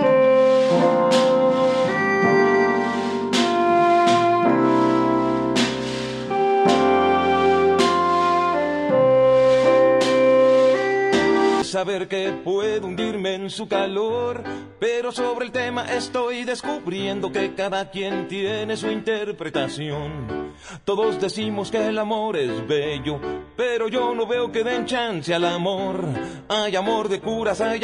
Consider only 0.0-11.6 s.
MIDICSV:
0, 0, Header, 1, 6, 480
1, 0, Start_track
1, 0, Key_signature, -1, "major"
1, 0, Tempo, 1111111
1, 962, Time_signature, 4, 2, 24, 8
1, 5019, End_track
2, 0, Start_track
2, 0, Title_t, "Tenor saxophone"
2, 0, Program_c, 0, 66
2, 13, Note_on_c, 0, 60, 83
2, 324, Note_off_c, 0, 60, 0
2, 338, Note_on_c, 0, 60, 72
2, 813, Note_on_c, 0, 67, 76
2, 820, Note_off_c, 0, 60, 0
2, 1369, Note_off_c, 0, 67, 0
2, 1455, Note_on_c, 0, 65, 72
2, 1934, Note_on_c, 0, 64, 70
2, 1940, Note_off_c, 0, 65, 0
2, 2408, Note_off_c, 0, 64, 0
2, 2724, Note_on_c, 0, 67, 95
2, 3366, Note_on_c, 0, 65, 79
2, 3373, Note_off_c, 0, 67, 0
2, 3688, Note_on_c, 0, 62, 67
2, 3695, Note_off_c, 0, 65, 0
2, 3847, Note_on_c, 0, 60, 75
2, 3854, Note_off_c, 0, 62, 0
2, 4162, Note_off_c, 0, 60, 0
2, 4167, Note_on_c, 0, 60, 70
2, 4316, Note_off_c, 0, 60, 0
2, 4337, Note_on_c, 0, 60, 76
2, 4643, Note_on_c, 0, 67, 79
2, 4649, Note_off_c, 0, 60, 0
2, 5019, Note_off_c, 0, 67, 0
2, 5019, End_track
3, 0, Start_track
3, 0, Title_t, "Grand piano"
3, 0, Program_c, 1, 0
3, 0, Control_c, 1, 64, 127
3, 12, Control_c, 1, 64, 0
3, 84, Control_c, 1, 64, 127
3, 301, Note_on_c, 1, 53, 47
3, 314, Note_on_c, 1, 58, 45
3, 326, Note_on_c, 1, 60, 42
3, 338, Note_on_c, 1, 62, 45
3, 352, Note_on_c, 1, 65, 50
3, 953, Note_off_c, 1, 53, 0
3, 959, Note_off_c, 1, 58, 0
3, 962, Note_off_c, 1, 62, 0
3, 965, Note_off_c, 1, 60, 0
3, 965, Note_off_c, 1, 65, 0
3, 966, Note_on_c, 1, 55, 43
3, 967, Note_on_c, 1, 57, 37
3, 967, Note_on_c, 1, 58, 42
3, 968, Control_c, 1, 64, 0
3, 969, Note_on_c, 1, 62, 40
3, 971, Note_on_c, 1, 65, 47
3, 1040, Control_c, 1, 64, 127
3, 1916, Note_off_c, 1, 55, 0
3, 1916, Note_off_c, 1, 58, 0
3, 1919, Note_off_c, 1, 62, 0
3, 1922, Note_on_c, 1, 55, 48
3, 1922, Note_on_c, 1, 58, 40
3, 1923, Note_off_c, 1, 57, 0
3, 1923, Note_on_c, 1, 60, 45
3, 1925, Note_off_c, 1, 65, 0
3, 1925, Note_on_c, 1, 62, 44
3, 1925, Note_on_c, 1, 64, 54
3, 1927, Control_c, 1, 64, 0
3, 1996, Control_c, 1, 64, 127
3, 2870, Note_off_c, 1, 55, 0
3, 2871, Note_off_c, 1, 60, 0
3, 2874, Note_off_c, 1, 62, 0
3, 2876, Note_on_c, 1, 57, 40
3, 2877, Note_on_c, 1, 55, 50
3, 2878, Note_on_c, 1, 60, 46
3, 2881, Note_on_c, 1, 62, 45
3, 2883, Note_on_c, 1, 65, 54
3, 2884, Note_off_c, 1, 58, 0
3, 2885, Note_off_c, 1, 64, 0
3, 2888, Control_c, 1, 64, 0
3, 2955, Control_c, 1, 64, 127
3, 4153, Note_off_c, 1, 60, 0
3, 4155, Note_off_c, 1, 62, 0
3, 4160, Note_on_c, 1, 60, 35
3, 4162, Note_on_c, 1, 62, 34
3, 4168, Note_on_c, 1, 64, 36
3, 4171, Note_on_c, 1, 67, 42
3, 4800, Note_off_c, 1, 62, 0
3, 4800, Note_off_c, 1, 64, 0
3, 4801, Note_off_c, 1, 55, 0
3, 4801, Note_off_c, 1, 57, 0
3, 4803, Note_off_c, 1, 67, 0
3, 4804, Note_off_c, 1, 60, 0
3, 4804, Note_off_c, 1, 65, 0
3, 4806, Note_on_c, 1, 58, 38
3, 4806, Note_on_c, 1, 64, 36
3, 4807, Note_on_c, 1, 55, 39
3, 4807, Note_on_c, 1, 62, 37
3, 4809, Control_c, 1, 64, 0
3, 4809, Note_on_c, 1, 67, 45
3, 4885, Control_c, 1, 64, 127
3, 5019, Note_off_c, 1, 55, 0
3, 5019, Note_off_c, 1, 58, 0
3, 5019, Note_off_c, 1, 62, 0
3, 5019, Note_off_c, 1, 64, 0
3, 5019, Note_off_c, 1, 67, 0
3, 5019, End_track
4, 0, Start_track
4, 0, Title_t, "Upright bass"
4, 0, Program_c, 2, 32
4, 4, Note_on_c, 2, 38, 73
4, 625, Note_off_c, 2, 38, 0
4, 643, Note_on_c, 2, 36, 49
4, 792, Note_off_c, 2, 36, 0
4, 796, Note_on_c, 2, 32, 61
4, 948, Note_off_c, 2, 32, 0
4, 960, Note_on_c, 2, 31, 77
4, 1583, Note_off_c, 2, 31, 0
4, 1597, Note_on_c, 2, 38, 52
4, 1747, Note_off_c, 2, 38, 0
4, 1756, Note_on_c, 2, 34, 52
4, 1907, Note_off_c, 2, 34, 0
4, 1912, Note_on_c, 2, 36, 74
4, 2698, Note_off_c, 2, 36, 0
4, 2874, Note_on_c, 2, 41, 72
4, 3822, Note_off_c, 2, 41, 0
4, 3841, Note_on_c, 2, 36, 72
4, 4786, Note_off_c, 2, 36, 0
4, 4806, Note_on_c, 2, 40, 72
4, 5019, Note_off_c, 2, 40, 0
4, 5019, End_track
5, 0, Start_track
5, 0, Title_t, "Muted upright bass strokes"
5, 2711, Note_on_c, 9, 29, 30
5, 2754, Note_off_c, 9, 29, 0
5, 5019, End_track
6, 0, Start_track
6, 0, Title_t, "Drums"
6, 2, Note_on_c, 9, 25, 33
6, 479, Note_off_c, 9, 25, 0
6, 479, Note_on_c, 9, 25, 31
6, 479, Note_on_c, 9, 38, 40
6, 479, Note_on_c, 9, 44, 46
6, 522, Note_off_c, 9, 38, 0
6, 522, Note_off_c, 9, 44, 0
6, 955, Note_off_c, 9, 25, 0
6, 955, Note_on_c, 9, 25, 32
6, 1438, Note_off_c, 9, 25, 0
6, 1438, Note_on_c, 9, 25, 31
6, 1438, Note_on_c, 9, 38, 38
6, 1438, Note_on_c, 9, 44, 42
6, 1481, Note_off_c, 9, 38, 0
6, 1481, Note_off_c, 9, 44, 0
6, 1757, Note_on_c, 9, 38, 24
6, 1800, Note_off_c, 9, 38, 0
6, 1919, Note_off_c, 9, 25, 0
6, 1919, Note_on_c, 9, 25, 31
6, 2400, Note_off_c, 9, 25, 0
6, 2400, Note_on_c, 9, 25, 34
6, 2400, Note_on_c, 9, 38, 38
6, 2400, Note_on_c, 9, 44, 46
6, 2444, Note_off_c, 9, 38, 0
6, 2444, Note_off_c, 9, 44, 0
6, 2885, Note_off_c, 9, 25, 0
6, 2885, Note_on_c, 9, 25, 32
6, 2885, Note_on_c, 9, 38, 26
6, 2928, Note_off_c, 9, 38, 0
6, 3364, Note_off_c, 9, 25, 0
6, 3364, Note_on_c, 9, 25, 37
6, 3364, Note_on_c, 9, 38, 34
6, 3364, Note_on_c, 9, 44, 44
6, 3407, Note_off_c, 9, 38, 0
6, 3407, Note_off_c, 9, 44, 0
6, 3843, Note_off_c, 9, 25, 0
6, 3843, Note_on_c, 9, 25, 31
6, 4323, Note_off_c, 9, 25, 0
6, 4323, Note_on_c, 9, 25, 40
6, 4323, Note_on_c, 9, 38, 39
6, 4323, Note_on_c, 9, 44, 53
6, 4366, Note_off_c, 9, 38, 0
6, 4366, Note_off_c, 9, 44, 0
6, 4806, Note_off_c, 9, 25, 0
6, 4806, Note_on_c, 9, 25, 40
6, 4806, Note_on_c, 9, 38, 27
6, 4849, Note_off_c, 9, 38, 0
6, 5019, Note_off_c, 9, 25, 0
6, 5019, End_track
0, 0, End_of_file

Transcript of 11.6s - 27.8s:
saber que puedo hundirme en su calor. Pero sobre el tema estoy descubriendo que cada quien tiene su interpretación. Todos decimos que el amor es bello, pero yo no veo que den chance al amor. Hay amor de curas, hay